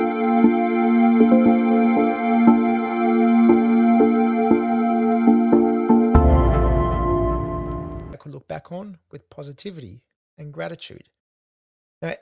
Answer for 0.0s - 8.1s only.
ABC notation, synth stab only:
X:1
M:4/4
L:1/16
Q:"Swing 16ths" 1/4=118
K:Gdor
V:1 name="Synth stab"
[B,DFA]3 [B,DFA]6 [B,DFA] [B,DFc] [B,DFA]4 [B,DFA] | z3 [B,DFA] z6 z [B,DFA]2 z2 [B,DFA]- | [B,DFA]3 [B,DFA]6 [B,DFA] z [B,DFA]3 [B,DFA] z | [CEFA]2 z12 z2 |]